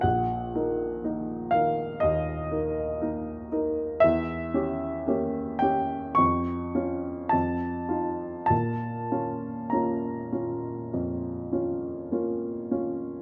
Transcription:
\new Staff \with { instrumentName = "Upright piano" } { \time 4/4 \key ees \dorian \tempo 4 = 54 << { ges''4. f''8 ees''2 | e''4. g''8 des'''4 a''4 | a''4 bes''2 r4 | } \\ { bes,,8 <ees' bes'>8 <bes ees' bes'>8 <ees' bes'>8 ees,8 <ees' bes'>8 <bes ees' bes'>8 <ees' bes'>8 | e,8 <cis' g'>8 <bes cis' g'>8 <cis' g'>8 f,8 <des' f'>8 f,8 <ees' f'>8 | bes,8 <des' f'>8 <bes des' f'>8 <des' f'>8 f,8 <des' f'>8 <bes des' f'>8 <des' f'>8 | } >> }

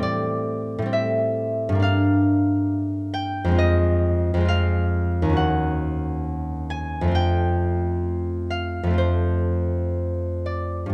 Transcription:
<<
  \new Staff \with { instrumentName = "Harp" } { \time 4/4 \key f \major \tempo 4 = 67 <d'' e'' g'' a''>4 e''4 f''4. g''8 | ees''4 f''4 ges''4. gis''8 | g''4. f''8 c''4. d''8 | }
  \new Staff \with { instrumentName = "Harp" } { \time 4/4 \key f \major <a, g c'>4 <a, g c'>4 <g, g bes d'>2 | <f, aes c' f'>4 <f, aes c' f'>4 <ees, bes des' ges'>2 | <f, a c' f'>2 <f, a c' f'>2 | }
>>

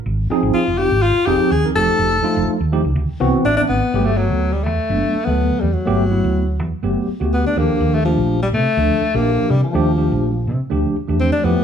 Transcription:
<<
  \new Staff \with { instrumentName = "Tine electric piano" } { \time 4/4 \key d \phrygian \tempo 4 = 124 << { r1 | r2. e''8 fis''8 | \key g \major r1 | r1 |
r1 | r1 | } \\ { r8 <f c' ees' aes'>8. r16 <f c' ees' f'>16 <ees' f'>16 r8 <f c' ees' aes'>8 r16 <f c' ees' bes'>16 <f a ees' g'>8~ | <f a ees' g'>16 r16 <f a ees' f'>8. r16 <f a ees' g'>16 <ees' g'>16 r8 <e b c' fis'>8 r16 <e b c' d'>16 <c' fis'>16 r16 | <fis a b g'>16 r16 <a b fis' a'>8. r16 <b g'>16 r16 <fis a b d'>8 r16 <fis a b a'>8. r8 | <fis a b g'>16 r16 <fis a b e'>8. r16 <b g'>16 r16 <fis a b g'>8 r16 <a b fis' g'>8. <f d' g' a'>8~ |
<f d' g' a'>16 r16 <f a d' g'>8. r16 <d' bes'>16 r16 <f a d' a'>8 r16 <f d' g' a'>8. r8 | <f a d' g'>16 r16 <f a d' g'>8. r16 <d' g'>16 r16 <f a d' g'>8 r16 <f a d' g'>8. <f a e' g'>8 | } >> }
  \new Staff \with { instrumentName = "Alto saxophone" } { \time 4/4 \key d \phrygian r4 f'8 g'8 f'8 g'8 aes'16 r16 a'8~ | a'4. r4. d'16 d'16 b8~ | \key g \major b16 a16 fis8. g16 a4~ a16 b8. g16 fis16~ | fis4.~ fis16 r4 r16 b16 d'16 bes8~ |
bes16 a16 f8. g16 a4~ a16 bes8. g16 f16~ | f4.~ f16 r4 r16 c'16 d'16 b8 | }
  \new Staff \with { instrumentName = "Fingered electric bass" } { \clef bass \time 4/4 \key d \phrygian aes,,8 r16 aes,,16 r16 f,,8 aes,,8 r16 f,,16 r16 ees,16 r16 f,,16 r16 | f,,8 r16 f,,16 r16 ees,8 des,16 d,16 r16 c,16 r16 a,,16 r16 aes,,16 r16 | \key g \major g,,8. d,8. e,16 r16 fis,,16 r8 d,8 r16 e,16 r16 | g,,8. d,8. e,16 r16 fis,,16 r8 d,8 r16 ees,16 r16 |
ees,8. bes,,8. c16 r16 d,16 r8 bes,,8 r16 c16 r16 | ees,8. bes,,8. c16 r16 d,16 r8 e,8 r16 f,16 r16 | }
>>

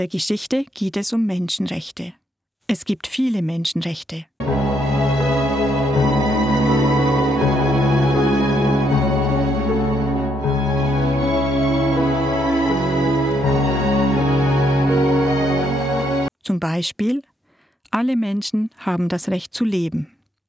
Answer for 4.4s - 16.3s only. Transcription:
<<
  \new Staff \with { instrumentName = "Violin section" } { \time 4/4 \key cis \minor \tempo 4 = 82 e''2 b''2 | gis''2 fis''4. r8 | gis''4 cis'''4 b''2 | ais''4 gis''4 fis''2 | }
  \new Staff \with { instrumentName = "Violin section" } { \time 4/4 \key cis \minor << { b'1~ | b'2 cis''4.~ cis''16 r16 | cis''2 gis'8 a'8 b'4 | cis''4 ais'4 ais'8 dis''8 cis''4 | } \\ { gis'2 fis'2~ | fis'2.~ fis'8. r16 | e'2. gis'4 | fis'4 fis'4 ais'2 | } >> }
  \new Staff \with { instrumentName = "Grand piano" } { \time 4/4 \key cis \minor cis,4 <gis' b'>4 cis,4 <fis' a'>4 | cis,4 <fis' gis'>4 cis,4 <fis' a'>4 | cis,4 cis'4 <e' b'>2 | cis,4 cis'4 <fis' ais'>2 | }
  \new Staff \with { instrumentName = "Harp" } { \time 4/4 \key cis \minor <cis cis'>8 cis'8 b'8 gis'8 cis8 dis'8 a'8 fis'8 | cis8 e'8 gis'8 fis'8 cis8 cis'8 a'8 fis'8 | cis8 cis'8 gis''8 e'8 b8 cis'8 gis'8 e'8 | cis8 cis'8 ais'8 fis'8 ais8 cis'8 ais'8 fis'8 | }
  \new Staff \with { instrumentName = "Viola section" } { \time 4/4 \key cis \minor << { cis'2 dis'2 | e'2 cis'4.~ cis'16 r16 | cis'4 e'8 e'2~ e'8 | cis'4 dis'8 cis'8 cis'2 | } \\ { gis2 a2 | gis2 a4.~ a16 r16 | gis8 b8 cis'2 fis8 gis8 | ais8 gis8 fis2 ais8 cis'8 | } >> }
  \new Staff \with { instrumentName = "Cello section" } { \clef bass \time 4/4 \key cis \minor cis1~ | cis2.~ cis8. r16 | cis1~ | cis1 | }
>>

